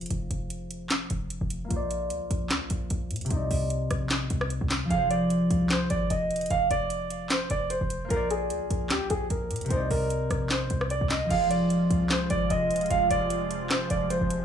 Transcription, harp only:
0, 0, Header, 1, 2, 480
1, 0, Start_track
1, 0, Tempo, 400000
1, 127, Time_signature, 4, 2, 24, 8
1, 17338, End_track
2, 0, Start_track
2, 0, Title_t, "Harp"
2, 0, Program_c, 0, 46
2, 0, Note_on_c, 0, 53, 65
2, 0, Note_on_c, 0, 65, 67
2, 0, Note_on_c, 0, 68, 61
2, 0, Note_on_c, 0, 72, 79
2, 1974, Note_on_c, 0, 58, 61
2, 1989, Note_off_c, 0, 65, 0
2, 2012, Note_off_c, 0, 68, 0
2, 2021, Note_on_c, 0, 65, 61
2, 2035, Note_off_c, 0, 72, 0
2, 2067, Note_on_c, 0, 72, 61
2, 2107, Note_off_c, 0, 53, 0
2, 2113, Note_on_c, 0, 74, 81
2, 3896, Note_on_c, 0, 48, 70
2, 3942, Note_on_c, 0, 60, 67
2, 3989, Note_on_c, 0, 63, 62
2, 4030, Note_off_c, 0, 74, 0
2, 4035, Note_on_c, 0, 74, 73
2, 4442, Note_off_c, 0, 72, 0
2, 5048, Note_off_c, 0, 65, 0
2, 5820, Note_on_c, 0, 53, 68
2, 5832, Note_off_c, 0, 58, 0
2, 5866, Note_on_c, 0, 65, 63
2, 5913, Note_on_c, 0, 68, 62
2, 5947, Note_off_c, 0, 48, 0
2, 5959, Note_on_c, 0, 72, 77
2, 6251, Note_off_c, 0, 74, 0
2, 7233, Note_off_c, 0, 63, 0
2, 7542, Note_off_c, 0, 60, 0
2, 9655, Note_on_c, 0, 58, 62
2, 9669, Note_off_c, 0, 65, 0
2, 9692, Note_off_c, 0, 68, 0
2, 9702, Note_on_c, 0, 65, 61
2, 9715, Note_off_c, 0, 72, 0
2, 9747, Note_on_c, 0, 72, 60
2, 9787, Note_off_c, 0, 53, 0
2, 9794, Note_on_c, 0, 74, 80
2, 11576, Note_on_c, 0, 48, 70
2, 11622, Note_on_c, 0, 60, 69
2, 11669, Note_on_c, 0, 63, 61
2, 11710, Note_off_c, 0, 74, 0
2, 11715, Note_on_c, 0, 74, 70
2, 12123, Note_off_c, 0, 72, 0
2, 12729, Note_off_c, 0, 65, 0
2, 13500, Note_on_c, 0, 53, 66
2, 13513, Note_off_c, 0, 58, 0
2, 13547, Note_on_c, 0, 65, 67
2, 13593, Note_on_c, 0, 68, 64
2, 13627, Note_off_c, 0, 48, 0
2, 13640, Note_on_c, 0, 72, 76
2, 13931, Note_off_c, 0, 74, 0
2, 14913, Note_off_c, 0, 63, 0
2, 15222, Note_off_c, 0, 60, 0
2, 17338, Note_off_c, 0, 53, 0
2, 17338, Note_off_c, 0, 65, 0
2, 17338, Note_off_c, 0, 68, 0
2, 17338, Note_off_c, 0, 72, 0
2, 17338, End_track
0, 0, End_of_file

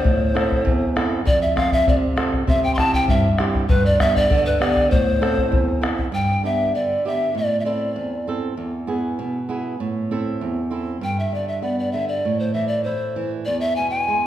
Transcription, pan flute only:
0, 0, Header, 1, 2, 480
1, 0, Start_track
1, 0, Key_signature, 0, "minor"
1, 0, Tempo, 610376
1, 32, Time_signature, 2, 2, 24, 8
1, 11214, End_track
2, 0, Start_track
2, 0, Title_t, "Pan flute"
2, 0, Program_c, 0, 75
2, 0, Note_on_c, 0, 72, 79
2, 750, Note_off_c, 0, 72, 0
2, 999, Note_on_c, 0, 74, 92
2, 1106, Note_off_c, 0, 74, 0
2, 1116, Note_on_c, 0, 76, 88
2, 1225, Note_off_c, 0, 76, 0
2, 1229, Note_on_c, 0, 77, 93
2, 1360, Note_on_c, 0, 76, 95
2, 1372, Note_off_c, 0, 77, 0
2, 1475, Note_off_c, 0, 76, 0
2, 1483, Note_on_c, 0, 74, 71
2, 1536, Note_off_c, 0, 74, 0
2, 1958, Note_on_c, 0, 76, 95
2, 2065, Note_off_c, 0, 76, 0
2, 2076, Note_on_c, 0, 79, 88
2, 2159, Note_on_c, 0, 84, 74
2, 2171, Note_off_c, 0, 79, 0
2, 2190, Note_on_c, 0, 81, 98
2, 2202, Note_off_c, 0, 84, 0
2, 2312, Note_on_c, 0, 79, 92
2, 2324, Note_off_c, 0, 81, 0
2, 2427, Note_off_c, 0, 79, 0
2, 2432, Note_on_c, 0, 76, 69
2, 2653, Note_off_c, 0, 76, 0
2, 2903, Note_on_c, 0, 71, 99
2, 3016, Note_off_c, 0, 71, 0
2, 3034, Note_on_c, 0, 74, 94
2, 3149, Note_on_c, 0, 76, 101
2, 3160, Note_off_c, 0, 74, 0
2, 3274, Note_on_c, 0, 74, 95
2, 3285, Note_off_c, 0, 76, 0
2, 3504, Note_on_c, 0, 71, 83
2, 3516, Note_off_c, 0, 74, 0
2, 3625, Note_off_c, 0, 71, 0
2, 3628, Note_on_c, 0, 74, 96
2, 3859, Note_on_c, 0, 72, 89
2, 3871, Note_off_c, 0, 74, 0
2, 4581, Note_off_c, 0, 72, 0
2, 4831, Note_on_c, 0, 79, 85
2, 5051, Note_off_c, 0, 79, 0
2, 5076, Note_on_c, 0, 76, 74
2, 5307, Note_on_c, 0, 74, 68
2, 5319, Note_off_c, 0, 76, 0
2, 5559, Note_on_c, 0, 76, 81
2, 5570, Note_off_c, 0, 74, 0
2, 5792, Note_off_c, 0, 76, 0
2, 5798, Note_on_c, 0, 74, 79
2, 5965, Note_off_c, 0, 74, 0
2, 5977, Note_on_c, 0, 76, 48
2, 6019, Note_on_c, 0, 74, 67
2, 6030, Note_off_c, 0, 76, 0
2, 6503, Note_off_c, 0, 74, 0
2, 8679, Note_on_c, 0, 79, 78
2, 8788, Note_off_c, 0, 79, 0
2, 8804, Note_on_c, 0, 76, 61
2, 8920, Note_on_c, 0, 74, 64
2, 8932, Note_off_c, 0, 76, 0
2, 9023, Note_off_c, 0, 74, 0
2, 9028, Note_on_c, 0, 76, 70
2, 9138, Note_off_c, 0, 76, 0
2, 9142, Note_on_c, 0, 74, 64
2, 9259, Note_off_c, 0, 74, 0
2, 9272, Note_on_c, 0, 74, 67
2, 9373, Note_on_c, 0, 76, 75
2, 9385, Note_off_c, 0, 74, 0
2, 9496, Note_off_c, 0, 76, 0
2, 9501, Note_on_c, 0, 74, 70
2, 9747, Note_on_c, 0, 72, 70
2, 9759, Note_off_c, 0, 74, 0
2, 9859, Note_on_c, 0, 76, 72
2, 9871, Note_off_c, 0, 72, 0
2, 9965, Note_off_c, 0, 76, 0
2, 9970, Note_on_c, 0, 74, 69
2, 10094, Note_on_c, 0, 72, 66
2, 10105, Note_off_c, 0, 74, 0
2, 10464, Note_off_c, 0, 72, 0
2, 10580, Note_on_c, 0, 74, 88
2, 10694, Note_off_c, 0, 74, 0
2, 10699, Note_on_c, 0, 76, 84
2, 10820, Note_on_c, 0, 80, 81
2, 10832, Note_off_c, 0, 76, 0
2, 10927, Note_off_c, 0, 80, 0
2, 10932, Note_on_c, 0, 80, 94
2, 11214, Note_off_c, 0, 80, 0
2, 11214, End_track
0, 0, End_of_file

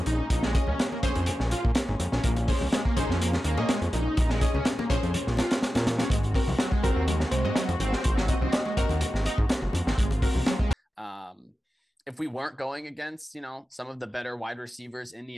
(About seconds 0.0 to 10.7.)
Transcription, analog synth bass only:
0, 0, Header, 1, 2, 480
1, 0, Start_track
1, 0, Key_signature, -5, "minor"
1, 0, Tempo, 483871
1, 302, Time_signature, 4, 2, 24, 8
1, 10644, End_track
2, 0, Start_track
2, 0, Title_t, "Analog synth bass"
2, 0, Program_c, 0, 38
2, 62, Note_on_c, 0, 34, 91
2, 213, Note_off_c, 0, 34, 0
2, 299, Note_on_c, 0, 34, 103
2, 587, Note_off_c, 0, 34, 0
2, 670, Note_on_c, 0, 37, 105
2, 737, Note_off_c, 0, 37, 0
2, 1023, Note_on_c, 0, 34, 82
2, 1099, Note_off_c, 0, 34, 0
2, 1151, Note_on_c, 0, 41, 105
2, 1289, Note_off_c, 0, 41, 0
2, 1389, Note_on_c, 0, 34, 99
2, 1528, Note_off_c, 0, 34, 0
2, 1635, Note_on_c, 0, 46, 92
2, 1700, Note_off_c, 0, 46, 0
2, 1869, Note_on_c, 0, 32, 105
2, 1936, Note_off_c, 0, 32, 0
2, 1981, Note_on_c, 0, 41, 94
2, 2058, Note_off_c, 0, 41, 0
2, 2107, Note_on_c, 0, 34, 98
2, 2176, Note_off_c, 0, 34, 0
2, 2221, Note_on_c, 0, 34, 103
2, 2508, Note_off_c, 0, 34, 0
2, 2590, Note_on_c, 0, 37, 106
2, 2657, Note_off_c, 0, 37, 0
2, 2946, Note_on_c, 0, 34, 85
2, 3021, Note_off_c, 0, 34, 0
2, 3067, Note_on_c, 0, 41, 104
2, 3349, Note_off_c, 0, 41, 0
2, 3416, Note_on_c, 0, 39, 108
2, 3545, Note_on_c, 0, 46, 85
2, 3559, Note_off_c, 0, 39, 0
2, 3615, Note_off_c, 0, 46, 0
2, 3785, Note_on_c, 0, 41, 96
2, 3855, Note_off_c, 0, 41, 0
2, 3900, Note_on_c, 0, 34, 95
2, 4052, Note_off_c, 0, 34, 0
2, 4142, Note_on_c, 0, 34, 103
2, 4428, Note_off_c, 0, 34, 0
2, 4506, Note_on_c, 0, 37, 107
2, 4575, Note_off_c, 0, 37, 0
2, 4861, Note_on_c, 0, 34, 84
2, 4938, Note_off_c, 0, 34, 0
2, 4990, Note_on_c, 0, 41, 102
2, 5128, Note_off_c, 0, 41, 0
2, 5231, Note_on_c, 0, 34, 101
2, 5369, Note_off_c, 0, 34, 0
2, 5708, Note_on_c, 0, 46, 92
2, 5990, Note_off_c, 0, 46, 0
2, 6052, Note_on_c, 0, 32, 105
2, 6343, Note_off_c, 0, 32, 0
2, 6426, Note_on_c, 0, 36, 106
2, 6495, Note_off_c, 0, 36, 0
2, 6784, Note_on_c, 0, 32, 85
2, 6860, Note_off_c, 0, 32, 0
2, 6906, Note_on_c, 0, 39, 106
2, 7189, Note_off_c, 0, 39, 0
2, 7256, Note_on_c, 0, 36, 109
2, 7385, Note_on_c, 0, 44, 90
2, 7399, Note_off_c, 0, 36, 0
2, 7454, Note_off_c, 0, 44, 0
2, 7623, Note_on_c, 0, 41, 90
2, 7694, Note_off_c, 0, 41, 0
2, 7734, Note_on_c, 0, 32, 92
2, 7889, Note_off_c, 0, 32, 0
2, 7990, Note_on_c, 0, 32, 105
2, 8272, Note_off_c, 0, 32, 0
2, 8343, Note_on_c, 0, 36, 106
2, 8414, Note_off_c, 0, 36, 0
2, 8700, Note_on_c, 0, 32, 81
2, 8778, Note_off_c, 0, 32, 0
2, 8823, Note_on_c, 0, 39, 106
2, 8965, Note_off_c, 0, 39, 0
2, 9066, Note_on_c, 0, 32, 97
2, 9206, Note_off_c, 0, 32, 0
2, 9307, Note_on_c, 0, 44, 90
2, 9375, Note_off_c, 0, 44, 0
2, 9544, Note_on_c, 0, 30, 105
2, 9614, Note_off_c, 0, 30, 0
2, 9659, Note_on_c, 0, 41, 96
2, 9737, Note_off_c, 0, 41, 0
2, 9788, Note_on_c, 0, 32, 101
2, 9856, Note_off_c, 0, 32, 0
2, 9899, Note_on_c, 0, 32, 101
2, 10187, Note_off_c, 0, 32, 0
2, 10269, Note_on_c, 0, 36, 107
2, 10337, Note_off_c, 0, 36, 0
2, 10644, End_track
0, 0, End_of_file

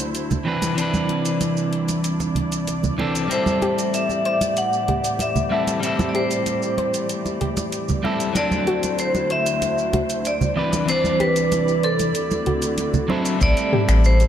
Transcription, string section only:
0, 0, Header, 1, 2, 480
1, 0, Start_track
1, 0, Tempo, 631579
1, 594, Time_signature, 4, 2, 24, 8
1, 10854, End_track
2, 0, Start_track
2, 0, Title_t, "String section"
2, 0, Program_c, 0, 48
2, 0, Note_on_c, 0, 38, 72
2, 0, Note_on_c, 0, 50, 69
2, 0, Note_on_c, 0, 64, 65
2, 0, Note_on_c, 0, 66, 65
2, 0, Note_on_c, 0, 72, 79
2, 322, Note_off_c, 0, 66, 0
2, 339, Note_off_c, 0, 50, 0
2, 340, Note_off_c, 0, 38, 0
2, 340, Note_off_c, 0, 72, 0
2, 351, Note_on_c, 0, 48, 60
2, 351, Note_on_c, 0, 62, 60
2, 351, Note_on_c, 0, 74, 67
2, 352, Note_on_c, 0, 36, 61
2, 2486, Note_off_c, 0, 64, 0
2, 2491, Note_off_c, 0, 48, 0
2, 2491, Note_off_c, 0, 62, 0
2, 2492, Note_off_c, 0, 36, 0
2, 2513, Note_on_c, 0, 60, 62
2, 2514, Note_on_c, 0, 45, 67
2, 2514, Note_on_c, 0, 67, 63
2, 2515, Note_on_c, 0, 52, 61
2, 6322, Note_off_c, 0, 74, 0
2, 6323, Note_off_c, 0, 60, 0
2, 6324, Note_off_c, 0, 45, 0
2, 6324, Note_off_c, 0, 52, 0
2, 6324, Note_off_c, 0, 67, 0
2, 6356, Note_on_c, 0, 50, 68
2, 6357, Note_on_c, 0, 38, 73
2, 6357, Note_on_c, 0, 72, 81
2, 6358, Note_on_c, 0, 64, 66
2, 6358, Note_on_c, 0, 66, 65
2, 8018, Note_off_c, 0, 50, 0
2, 8019, Note_off_c, 0, 38, 0
2, 8019, Note_off_c, 0, 64, 0
2, 8019, Note_off_c, 0, 66, 0
2, 8019, Note_off_c, 0, 72, 0
2, 8036, Note_on_c, 0, 36, 70
2, 8036, Note_on_c, 0, 48, 58
2, 8036, Note_on_c, 0, 62, 67
2, 8036, Note_on_c, 0, 74, 80
2, 8037, Note_on_c, 0, 64, 62
2, 9223, Note_off_c, 0, 36, 0
2, 9223, Note_off_c, 0, 48, 0
2, 9223, Note_off_c, 0, 62, 0
2, 9234, Note_on_c, 0, 38, 66
2, 9235, Note_on_c, 0, 50, 63
2, 9236, Note_on_c, 0, 60, 63
2, 9236, Note_on_c, 0, 66, 66
2, 10174, Note_off_c, 0, 64, 0
2, 10174, Note_off_c, 0, 74, 0
2, 10185, Note_off_c, 0, 38, 0
2, 10185, Note_off_c, 0, 50, 0
2, 10186, Note_off_c, 0, 60, 0
2, 10186, Note_off_c, 0, 66, 0
2, 10194, Note_on_c, 0, 60, 74
2, 10195, Note_on_c, 0, 57, 81
2, 10196, Note_on_c, 0, 67, 91
2, 10854, Note_off_c, 0, 57, 0
2, 10854, Note_off_c, 0, 60, 0
2, 10854, Note_off_c, 0, 67, 0
2, 10854, End_track
0, 0, End_of_file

